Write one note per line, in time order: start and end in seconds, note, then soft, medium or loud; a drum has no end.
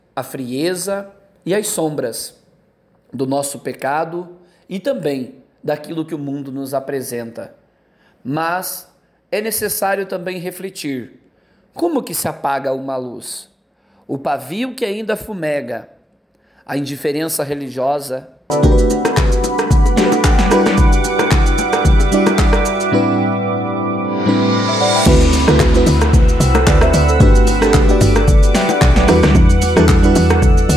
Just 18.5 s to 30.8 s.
18.50 18.65 D3 medium
18.50 18.63 A3 medium
18.50 18.66 C4 medium
18.50 18.62 D4 medium
18.50 18.65 E4 medium
18.50 18.64 F#4 medium
18.50 18.66 A4 medium
18.50 18.52 B4 medium
18.50 18.71 B4 medium
18.50 18.52 D5 medium
18.50 18.77 D5 medium
18.50 18.62 F#5 medium
18.50 18.65 F#5 medium
18.50 18.66 A5 medium
18.50 18.62 E6 medium
18.50 shaker soft
18.63 25.02 G3 medium
18.63 19.49 A3 medium
18.63 19.50 D4 medium
18.63 19.50 F#4 medium
18.63 19.50 G4 medium
18.63 18.72 A#4 medium
18.63 22.88 F#5 medium
18.63 20.49 B5 medium
18.63 25.03 D6 medium
18.63 kick loud
18.63 low conga medium
18.63 shaker medium
18.72 19.54 B4 loud
18.78 shaker medium
18.90 low bongo medium
18.90 shaker medium
19.05 cross-stick loud
19.05 low bongo medium
19.05 shaker medium
19.17 kick medium
19.17 clap medium
19.17 high bongo medium
19.17 low conga medium
19.17 shaker medium
19.32 shaker soft
19.44 low bongo medium
19.44 shaker medium
19.59 cross-stick medium
19.59 shaker medium
19.71 kick loud
19.71 low conga medium
19.71 shaker medium
19.86 high bongo medium
19.86 shaker medium
19.96 20.51 A3 medium
19.96 20.50 D4 medium
19.96 20.51 F#4 medium
19.96 20.52 G4 medium
19.96 20.06 A4 medium
19.96 20.23 F#5 medium
19.96 snare medium
19.96 shaker medium
20.06 20.52 B4 medium
20.12 low bongo medium
20.12 shaker medium
20.24 20.49 G5 medium
20.24 kick loud
20.24 clap medium
20.24 high bongo medium
20.24 shaker medium
20.39 snare medium
20.39 shaker medium
20.50 21.37 G3 medium
20.50 21.37 D4 medium
20.50 21.38 E4 medium
20.50 21.38 F#4 medium
20.50 21.38 B4 loud
20.50 22.90 E5 medium
20.50 20.76 B5 medium
20.50 cross-stick loud
20.50 shaker medium
20.66 cross-stick medium
20.66 snare medium
20.66 shaker soft
20.78 kick loud
20.78 low conga medium
20.78 shaker medium
20.92 shaker medium
21.04 low bongo soft
21.04 shaker loud
21.19 cross-stick medium
21.19 low bongo medium
21.19 shaker medium
21.31 kick loud
21.31 clap medium
21.31 high bongo medium
21.31 low conga medium
21.31 shaker medium
21.46 shaker soft
21.58 low bongo medium
21.58 shaker medium
21.73 cross-stick medium
21.73 shaker medium
21.85 kick loud
21.85 low conga medium
21.85 shaker medium
22.00 high bongo soft
22.00 shaker medium
22.11 22.77 G3 medium
22.11 22.77 D4 medium
22.11 22.78 E4 medium
22.11 22.78 F#4 medium
22.11 22.78 D5 medium
22.11 shaker medium
22.27 cross-stick medium
22.27 low bongo medium
22.27 shaker medium
22.38 kick loud
22.38 clap medium
22.38 high bongo medium
22.38 shaker medium
22.53 cross-stick loud
22.53 shaker medium
22.65 shaker loud
22.80 shaker soft
22.92 23.78 A2 medium
22.92 23.78 G3 medium
22.92 25.05 A3 medium
22.92 25.04 C4 medium
22.92 23.79 C4 medium
22.92 23.79 D4 medium
22.92 23.79 E4 medium
22.92 23.80 B4 loud
22.92 25.05 B5 medium
23.99 reverse cymbal medium
24.26 24.91 A2 medium
24.26 24.92 G3 medium
24.26 24.92 C4 medium
24.26 24.92 D4 medium
24.26 24.92 E4 medium
24.26 24.54 B4 medium
24.69 24.80 C5 medium
24.69 24.80 E5 medium
24.81 24.95 D5 medium
24.81 24.94 F#5 medium
24.96 25.21 E5 medium
24.96 25.21 G5 medium
25.06 25.46 D2 loud
25.06 25.39 A3 medium
25.06 25.39 C4 medium
25.06 27.19 C4 medium
25.06 25.39 E4 medium
25.06 25.40 F#4 medium
25.06 25.40 B4 loud
25.06 27.19 F#5 medium
25.06 27.19 B5 medium
25.06 27.19 E6 loud
25.06 kick loud
25.06 crash loud
25.06 downlifter medium
25.06 low conga medium
25.06 shaker medium
25.21 shaker medium
25.33 open hi-hat medium
25.33 low bongo medium
25.33 shaker loud
25.47 25.85 D2 loud
25.47 25.69 A3 medium
25.47 25.69 C4 medium
25.47 25.69 E4 medium
25.47 25.70 F#4 medium
25.47 25.70 B4 loud
25.47 cross-stick loud
25.47 shaker medium
25.60 kick loud
25.60 clap medium
25.60 high bongo medium
25.60 low conga medium
25.60 shaker medium
25.74 26.60 A3 medium
25.74 26.60 C4 medium
25.74 26.60 E4 medium
25.74 26.61 F#4 medium
25.74 26.41 B4 loud
25.74 shaker medium
25.87 26.38 D2 loud
25.87 open hi-hat medium
25.87 low bongo medium
25.87 shaker medium
26.01 cross-stick medium
26.01 high bongo medium
26.01 shaker medium
26.13 kick loud
26.13 low conga medium
26.13 shaker medium
26.29 shaker medium
26.40 26.66 C2 loud
26.40 open hi-hat medium
26.40 shaker loud
26.55 26.67 A4 medium
26.55 26.67 C5 medium
26.55 cross-stick medium
26.55 low bongo medium
26.55 shaker medium
26.67 26.93 D2 loud
26.67 26.82 B4 medium
26.67 26.82 D5 medium
26.67 kick medium
26.67 clap loud
26.67 high bongo medium
26.67 shaker medium
26.81 26.94 C5 medium
26.81 26.94 E5 medium
26.81 cross-stick loud
26.81 shaker medium
26.94 27.20 D2 loud
26.94 27.09 B4 medium
26.94 27.08 D5 medium
26.94 open hi-hat medium
26.94 shaker medium
27.09 27.35 A4 medium
27.09 27.34 C5 medium
27.09 shaker soft
27.20 27.97 G1 loud
27.20 27.53 A3 medium
27.20 27.53 D4 medium
27.20 27.54 F#4 medium
27.20 27.54 G4 medium
27.20 29.06 B4 medium
27.20 27.54 B4 loud
27.20 30.76 F#5 medium
27.20 29.06 D6 loud
27.20 kick loud
27.20 low conga medium
27.20 shaker medium
27.35 shaker medium
27.47 open hi-hat medium
27.47 low bongo medium
27.47 shaker loud
27.61 27.83 A3 medium
27.61 27.83 D4 medium
27.61 27.83 F#4 medium
27.61 27.84 G4 medium
27.61 27.84 A4 loud
27.61 cross-stick loud
27.61 shaker medium
27.74 kick loud
27.74 clap medium
27.74 high bongo medium
27.74 low conga medium
27.74 shaker medium
27.88 28.74 A3 medium
27.88 28.74 D4 medium
27.88 28.74 F#4 medium
27.88 28.75 G4 medium
27.88 28.56 D5 loud
27.88 shaker medium
28.01 28.52 G1 loud
28.01 open hi-hat medium
28.01 low bongo medium
28.01 shaker loud
28.16 cross-stick medium
28.16 high bongo medium
28.16 shaker medium
28.27 kick loud
28.27 low conga medium
28.27 shaker medium
28.43 shaker medium
28.55 28.69 E5 medium
28.55 28.69 G5 medium
28.55 snare medium
28.55 open hi-hat medium
28.55 shaker loud
28.69 28.96 D5 medium
28.69 28.95 F#5 medium
28.69 low bongo medium
28.69 shaker medium
28.81 29.07 B1 loud
28.81 kick loud
28.81 clap loud
28.81 high bongo medium
28.81 shaker medium
28.96 29.09 B4 medium
28.96 29.22 D5 medium
28.96 snare medium
28.96 shaker medium
29.07 29.22 E2 loud
29.07 29.61 G3 medium
29.07 29.62 D4 medium
29.07 29.62 E4 medium
29.07 29.62 F#4 medium
29.07 29.63 B4 loud
29.07 30.76 D5 medium
29.07 30.76 E6 medium
29.07 cross-stick loud
29.07 open hi-hat medium
29.07 shaker medium
29.23 29.35 D2 loud
29.23 cross-stick loud
29.23 snare medium
29.23 shaker soft
29.35 29.75 E2 loud
29.35 kick loud
29.35 low conga medium
29.35 shaker medium
29.50 shaker medium
29.62 open hi-hat medium
29.62 low bongo medium
29.62 shaker loud
29.76 30.14 E2 loud
29.76 29.97 G3 medium
29.76 29.97 D4 medium
29.76 29.98 E4 medium
29.76 29.98 F#4 medium
29.76 29.99 A4 loud
29.76 cross-stick loud
29.76 shaker medium
29.89 kick loud
29.89 clap medium
29.89 high bongo medium
29.89 low conga medium
29.89 shaker medium
30.02 30.76 G3 medium
30.02 30.76 D4 medium
30.02 30.76 E4 medium
30.02 30.76 F#4 medium
30.02 30.76 B4 medium
30.02 shaker medium
30.16 30.67 E2 loud
30.16 open hi-hat medium
30.16 low bongo medium
30.16 shaker loud
30.30 cross-stick loud
30.30 high bongo medium
30.30 shaker medium
30.42 kick loud
30.42 low conga medium
30.42 shaker medium
30.57 shaker medium
30.69 30.76 D2 loud
30.69 open hi-hat medium
30.69 shaker loud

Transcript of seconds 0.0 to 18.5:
a frieza e as sombras do nosso pecado e também daquilo que o mundo nos apresenta. Mas é necessário também refletir: como que se apaga uma luz? O pavio que ainda fumega, a indiferença religiosa,